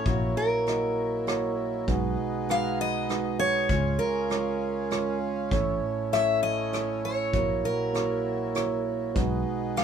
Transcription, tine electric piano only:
0.05 A#1 A#2 A#3 E4 F#4 C#5
0.68 A#3 E4 F#4 D#5
1.27 A#3 E4 F#4 C#5
1.88 B1 B2 G#3 D#4 F#4 B4
2.49 G#3 D#4 F#4 B4
3.09 G#3 D#4 F#4 B4
3.70 C#2 C#3 G#3 C#4 F4 C#5
4.30 G#3 C#4 F4 C#5
4.91 G#3 C#4 F4 C#5
5.51 A1 A2 A3 C#4 E4 C#5
6.12 A3 C#4 E4 C#5
6.72 A3 C#4 E4 C#5
7.33 A#1 A#2 A#3 E4 F#4 C#5
7.93 A#3 E4 F#4 C#5
8.54 A#3 E4 F#4 C#5
9.14 B1 B2 G#3 D#4 F#4 B4
9.76 G#3 D#4 F#4 B4

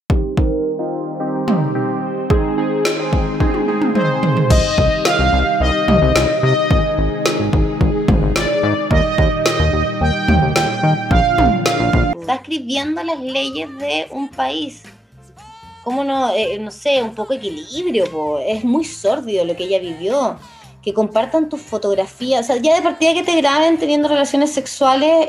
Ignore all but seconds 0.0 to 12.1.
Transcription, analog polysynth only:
3.95 C5
4.50 D#5
5.05 F5
5.60 D#5
6.43 D#5
8.36 D5
8.91 D#5
9.46 D#5
10.01 G5
10.56 G5
11.11 F5
11.66 F5

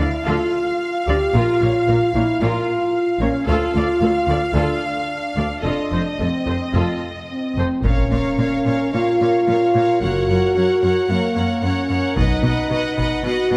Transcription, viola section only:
0.26 F4 A4
1.08 A4 D5
1.35 F4 A#4
1.62 A#4 C#5
1.88 A#4
2.15 A#4 C#5
2.43 F4 A#4
3.21 A#4 C#5
3.48 F4 A4
3.75 A4 D5
4.02 A4
4.29 A4 D5
4.56 F4 A4
5.37 A4 D5
5.63 F4 A4
5.92 A4 C5
6.20 A4
6.48 A4 C5
6.75 F4 A4
7.59 A4 C5
7.85 A#4
8.14 A#4
8.40 A#4
8.67 A#4
8.95 A#4
9.22 A#4
9.48 A#4
9.75 A#4
10.02 A#4
10.29 A#4
10.56 A#4
10.83 A#4
11.10 A#4
11.37 A#4
11.65 A#4
11.91 A#4
12.19 B4
12.45 B4
12.73 B4
12.99 B4
13.26 B4
13.52 B4

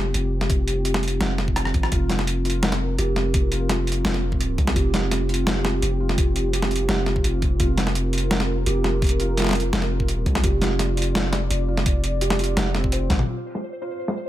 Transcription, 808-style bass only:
Already playing: F1
0.15 F1
1.21 F1
1.74 G#1
1.92 F1
2.99 F1
4.05 F1
4.58 C2
4.76 F1
5.83 F1
6.89 F1
7.25 F1
7.60 F1
8.66 F1
9.73 F1
10.26 C2
10.44 F1
11.51 F1
12.57 F1
13.10 G#1

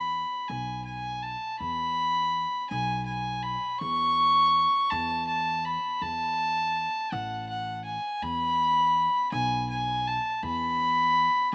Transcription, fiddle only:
Already playing: B5
0.48 G#5
0.85 G#5
1.23 A5
1.59 B5
2.70 G#5
3.06 G#5
3.43 B5
3.80 C#6
4.91 A5
5.27 A5
5.65 B5
6.02 A5
7.12 F#5
7.49 F#5
7.84 G#5
8.22 B5
9.32 G#5
9.70 G#5
10.08 A5
10.44 B5

